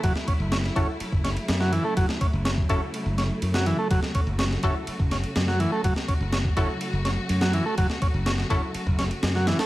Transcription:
<<
  \new Staff \with { instrumentName = "Synth stab" } { \time 4/4 \key fis \minor \tempo 4 = 124 r4. <e' fis' a'>8 r2 | r4. <e' fis' a'>8 r2 | r4. <e' fis' a'>8 r2 | r4. <e' fis' a'>8 r2 |
r4. <e' fis' a'>8 r2 | }
  \new Staff \with { instrumentName = "Transistor combo organ" } { \time 4/4 \key fis \minor fis16 r16 cis'16 r16 cis'16 r16 cis'16 r8. cis'16 r8 fis16 e16 a16 | fis16 r16 cis'16 r16 cis'16 r16 cis'16 r8. cis'16 r8 fis16 e16 a16 | fis16 r16 cis'16 r16 cis'16 r16 cis'16 r8. cis'16 r8 fis16 e16 a16 | fis16 r16 cis'16 r16 cis'16 r16 cis'16 r8. cis'16 r8 fis16 e16 a16 |
fis16 r16 cis'16 r16 cis'16 r16 cis'16 r8. cis'16 r8 fis16 e16 a16 | }
  \new Staff \with { instrumentName = "String section" } { \time 4/4 \key fis \minor << { e'1~ | e'1 | fis'1~ | fis'1~ |
fis'1 | } \\ { <cis fis a>1~ | <cis fis a>1~ | <cis fis a>1~ | <cis fis a>1~ |
<cis fis a>1 | } >> }
  \new Staff \with { instrumentName = "Fingered electric bass" } { \clef bass \time 4/4 \key fis \minor fis,,16 r8 fis,,8 r16 fis,,16 r8 fis,,8 r16 fis,8 r8 | fis,,16 r8 fis,,8 r16 fis,,16 r8 fis,,8 r16 fis,8 r8 | fis,,16 r8 fis,,8 r16 fis,,16 r8 fis,,8 r16 fis,8 r8 | fis,,16 r8 fis,,8 r16 fis,,16 r8 fis,,8 r16 fis,8 r8 |
fis,,16 r8 fis,,8 r16 fis,,16 r8 fis,,8 r16 fis,8 r8 | }
  \new DrumStaff \with { instrumentName = "Drums" } \drummode { \time 4/4 <bd cymr>16 sn16 <bd cymr>8 <cymr sn>16 sn16 <bd cymr>8 cymr16 bd16 <cymr sn>16 cymr16 <cymr sn>16 sn16 cymr8 | <bd cymr>16 sn16 <bd cymr>8 <cymr sn>16 bd16 <bd cymr>8 cymr8 <cymr sn>8 cymr16 sn16 cymr8 | <bd cymr>16 sn16 <bd cymr>8 <cymr sn>16 sn16 <bd cymr>8 cymr16 bd16 <cymr sn>16 cymr16 <cymr sn>16 sn16 cymr8 | <bd cymr>16 sn16 <bd cymr>8 <cymr sn>16 bd16 <bd cymr>8 cymr8 <cymr sn>8 cymr16 sn16 cymr8 |
<bd cymr>16 sn16 <bd cymr>8 <cymr sn>16 sn16 <bd cymr>8 cymr16 bd16 <cymr sn>16 cymr16 <cymr sn>16 sn16 <cymr sn>16 <cymr sn>16 | }
>>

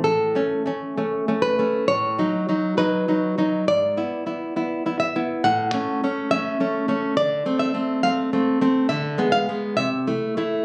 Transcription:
\new Staff \with { instrumentName = "Nylon-string guitar" } { \time 2/4 \key a \major \tempo 4 = 68 << { a'4. b'8 | cis''4 b'4 | d''4. e''8 | fis''4 e''4 |
\key d \dorian d''8 e''8 f''4 | e''8 f''8 e''4 | } \\ { \tuplet 3/2 { a,8 <a cis'>8 <a cis'>8 <a cis'>8 <a cis'>8 <a cis'>8 } | \tuplet 3/2 { a,8 <fis dis'>8 <fis dis'>8 <fis dis'>8 <fis dis'>8 <fis dis'>8 } | \tuplet 3/2 { gis,8 <b e'>8 <b e'>8 <b e'>8 <b e'>8 <b e'>8 } | \tuplet 3/2 { a,8 <a cis'>8 <a cis'>8 <a cis'>8 <a cis'>8 <a cis'>8 } |
\tuplet 3/2 { d8 <a c'>8 <a c'>8 <a c'>8 <a c'>8 <a c'>8 } | \tuplet 3/2 { d8 <gis b>8 <gis b>8 c8 <a e'>8 <a e'>8 } | } >> }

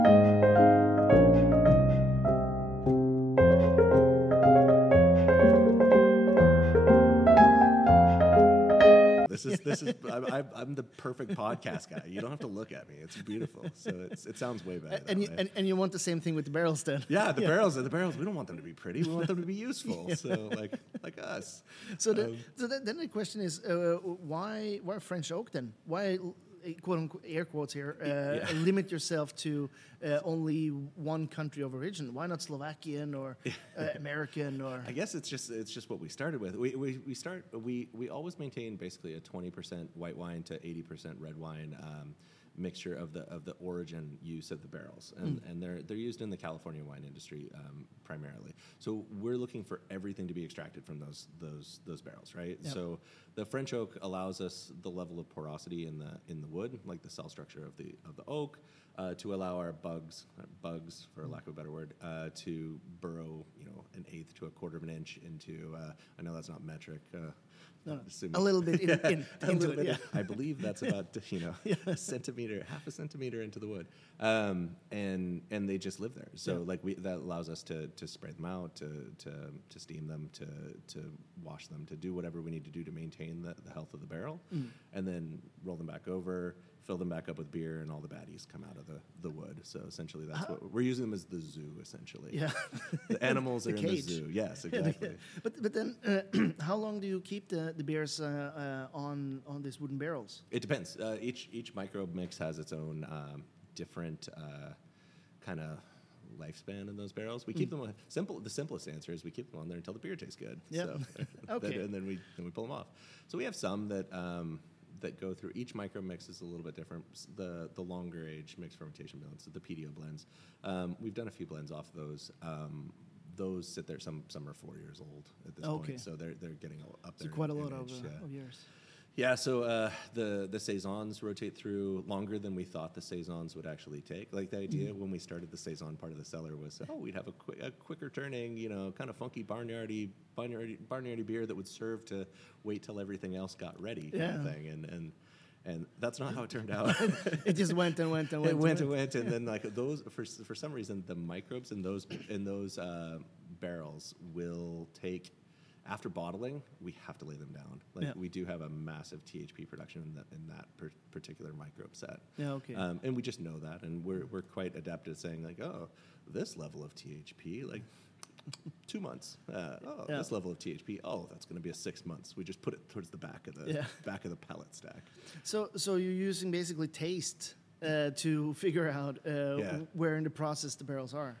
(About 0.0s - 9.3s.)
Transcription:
\new Staff \with { instrumentName = "Grand piano" } { \time 3/4 \key f \minor \tempo 4 = 119 << { ees''8. c''16 f''8. ees''16 des''8. ees''16 | ees''4 e''4. r8 | c''16 des''16 c''16 bes'16 c''8. ees''16 f''16 des''16 ees''8 | des''8. c''16 des''16 c''16 bes'16 c''16 c''8. des''16 |
c''8. bes'16 c''8. e''16 aes''8 g''8 | f''8. ees''16 f''8. ees''16 ees''8. f''16 | } \\ { aes,4 <aes c' ees'>4 <bes,, f des' bes'>4 | c,4 <c c' g'>4 <c c' g'>4 | f,4 <c c' aes'>4 <c c' aes'>4 | f,4 <g bes g'>4 <g bes g'>4 |
e,4 <bes c' g'>4 <bes c' g'>4 | f,4 <aes c' aes'>4 <aes c' aes'>4 | } >> }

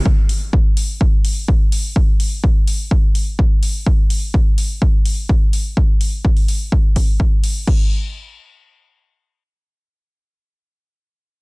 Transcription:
\new DrumStaff \with { instrumentName = "Drums" } \drummode { \time 4/4 \tempo 4 = 126 bd8 hho8 bd8 hho8 bd8 hho8 bd8 hho8 | bd8 hho8 bd8 hho8 bd8 hho8 bd8 hho8 | bd8 hho8 bd8 hho8 bd8 hho8 bd8 hho8 | bd8 hho8 bd16 hho16 hho8 bd8 <hho bd>8 bd8 hho8 |
<cymc bd>4 r4 r4 r4 | r4 r4 r4 r4 | }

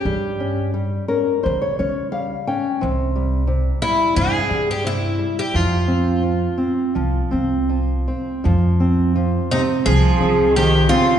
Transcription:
<<
  \new Staff \with { instrumentName = "Twelve-string acoustic guitar" } { \time 4/4 \key f \minor \tempo 4 = 86 g'4 r2. | r4. e'8 aes'8. g'16 e'8. g'16 | f'2.~ f'8 r8 | r4. ees'8 aes'4 g'8 f'8 | }
  \new Staff \with { instrumentName = "Nylon-string guitar" } { \clef bass \time 4/4 \key f \minor << { r4. bes'8 c''16 des''16 des''8 f''8 g''8 | r1 | r1 | r1 | } \\ { g8 des'8 g8 des'8 g8 des'8 g8 des'8 | c8 g8 c8 g8 c8 g8 c8 g8 | f8 c'8 f8 c'8 f8 c'8 f8 c'8 | f8 c'8 f8 c'8 f8 c'8 f8 c'8 | } >> }
  \new Staff \with { instrumentName = "Cello" } { \clef bass \time 4/4 \key f \minor r1 | r1 | r1 | r4. c8 f4 ees8 des8 | }
  \new Staff \with { instrumentName = "Upright bass" } { \clef bass \time 4/4 \key f \minor g,2 des8 des4. | c,2 g,8 g,4. | f,2 c,8 c,4. | f,2 c,8 c,4. | }
>>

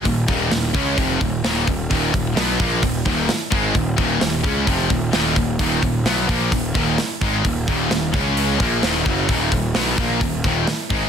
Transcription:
<<
  \new Staff \with { instrumentName = "Distorted electric guitar" } { \clef bass \time 4/4 \key ees \minor \tempo 4 = 130 <ees, bes,>8 <ees, bes, ees>8 <ees, bes,>8 <des aes des'>8 <f, c f>8 <ees, bes,>8 <ees, bes, ees>8 <ees, bes,>8 | <ees, bes, ees>8 <ees, bes,>8 <ces ges ces'>8 <bes, f bes>8 <ees, bes,>8 <ees, bes, ees>8 r8 <aes, ees aes>8 | <ees, bes,>8 <ees, bes, ees>8 <ees, bes,>8 <des aes des'>8 <f, c f>8 <ees, bes,>8 <ees, bes, ees>8 <ees, bes,>8 | <ees, bes, ees>8 <ees, bes,>8 <ces ges ces'>8 <bes, f bes>8 <ees, bes,>8 <ees, bes, ees>8 r8 <aes, ees aes>8 |
<ees, bes,>8 <ees, bes, ees>8 <ees, bes,>8 <des aes des'>4 <bes, f bes>8 <ees, bes, ees>8 <ges, des ges>8 | <ees, bes, ees>8 <ees, bes,>8 <ces ges ces'>8 <bes, f bes>8 <ees, bes,>8 <ees, bes, ees>8 r8 <aes, ees aes>8 | }
  \new Staff \with { instrumentName = "Distorted electric guitar" } { \clef bass \time 4/4 \key ees \minor <ees, bes,>8 <ees, bes, ees>8 <ees, bes,>8 <des aes des'>8 <f, c f>8 <ees, bes,>8 <ees, bes, ees>8 <ees, bes,>8 | <ees, bes, ees>8 <ees, bes,>8 <ces ges ces'>8 <bes, f bes>8 <ees, bes,>8 <ees, bes, ees>8 r8 <aes, ees aes>8 | <ees, bes,>8 <ees, bes, ees>8 <ees, bes,>8 <des aes des'>8 <f, c f>8 <ees, bes,>8 <ees, bes, ees>8 <ees, bes,>8 | <ees, bes, ees>8 <ees, bes,>8 <ces ges ces'>8 <bes, f bes>8 <ees, bes,>8 <ees, bes, ees>8 r8 <aes, ees aes>8 |
<ees, bes,>8 <ees, bes, ees>8 <ees, bes,>8 <des aes des'>4 <bes, f bes>8 <ees, bes, ees>8 <ges, des ges>8 | <ees, bes, ees>8 <ees, bes,>8 <ces ges ces'>8 <bes, f bes>8 <ees, bes,>8 <ees, bes, ees>8 r8 <aes, ees aes>8 | }
  \new Staff \with { instrumentName = "Distorted electric guitar" } { \clef bass \time 4/4 \key ees \minor <ees, bes,>8 <ees, bes, ees>8 <ees, bes,>8 <des aes des'>8 <f, c f>8 <ees, bes,>8 <ees, bes, ees>8 <ees, bes,>8 | <ees, bes, ees>8 <ees, bes,>8 <ces ges ces'>8 <bes, f bes>8 <ees, bes,>8 <ees, bes, ees>8 r8 <aes, ees aes>8 | <ees, bes,>8 <ees, bes, ees>8 <ees, bes,>8 <des aes des'>8 <f, c f>8 <ees, bes,>8 <ees, bes, ees>8 <ees, bes,>8 | <ees, bes, ees>8 <ees, bes,>8 <ces ges ces'>8 <bes, f bes>8 <ees, bes,>8 <ees, bes, ees>8 r8 <aes, ees aes>8 |
<ees, bes,>8 <ees, bes, ees>8 <ees, bes,>8 <des aes des'>4 <bes, f bes>8 <ees, bes, ees>8 <ges, des ges>8 | <ees, bes, ees>8 <ees, bes,>8 <ces ges ces'>8 <bes, f bes>8 <ees, bes,>8 <ees, bes, ees>8 r8 <aes, ees aes>8 | }
  \new Staff \with { instrumentName = "Picked electric bass" } { \clef bass \time 4/4 \key ees \minor ees,,8 ees,,8 ees,,8 des,8 f,,8 ees,,8 ees,,8 ees,,8 | ees,,8 ees,,8 ces,8 bes,,8 ees,,8 ees,,8 r8 aes,,8 | ees,,8 ees,,8 ees,,8 des,8 f,,8 ees,,8 ees,,8 ees,,8 | ees,,8 ees,,8 ces,8 bes,,8 ees,,8 ees,,8 r8 aes,,8 |
ees,,8 ees,,8 ees,,8 des,4 bes,,8 ees,,8 ges,,8 | ees,,8 ees,,8 ces,8 bes,,8 ees,,8 ees,,8 r8 aes,,8 | }
  \new DrumStaff \with { instrumentName = "Drums" } \drummode { \time 4/4 <hho bd>8 <hho bd>8 <hho sn>8 <hho bd>8 <hho bd>8 <hho bd>8 <hho sn>8 <hho bd>8 | <hho bd>8 <hho bd>8 <hho sn>8 <hho bd>8 <hho bd>8 <hho bd>8 <hho sn>8 <hho bd>8 | <hho bd>8 <hho bd>8 <hho sn>8 <hho bd>8 <hho bd>8 <hho bd>8 <hho sn>8 <hho bd>8 | <hho bd>8 <hho bd>8 <hho sn>8 <hho bd>8 <hho bd>8 <hho bd>8 <hho sn>8 <hho bd>8 |
<hho bd>8 <hho bd>8 <hho sn>8 <hho bd>8 hho8 <hho bd>8 <hho sn>8 <hho bd>8 | <hho bd>8 <hho bd>8 <hho sn>8 bd8 <hho bd>8 <hho bd>8 <hho sn>8 <hho bd>8 | }
>>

